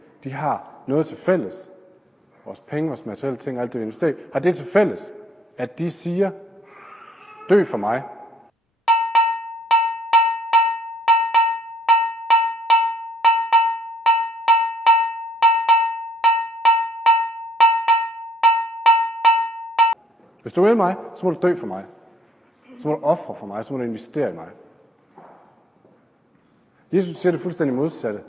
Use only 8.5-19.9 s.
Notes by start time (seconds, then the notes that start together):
8.88 low agogo
9.15 low agogo
9.71 low agogo
10.13 low agogo
10.53 low agogo
11.08 low agogo
11.34 low agogo
11.89 low agogo
12.30 low agogo
12.70 low agogo
13.25 low agogo
13.53 low agogo
14.06 low agogo
14.48 low agogo
14.87 low agogo
15.42 low agogo
15.69 low agogo
16.24 low agogo
16.65 low agogo
17.06 low agogo
17.60 low agogo
17.88 low agogo
18.43 low agogo
18.86 low agogo
19.25 low agogo
19.79 low agogo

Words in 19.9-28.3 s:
Hvis du vil mig, så må du dø for mig. Så må du ofre for mig, så må du investere i mig. Jesus siger det fuldstændig modsatte.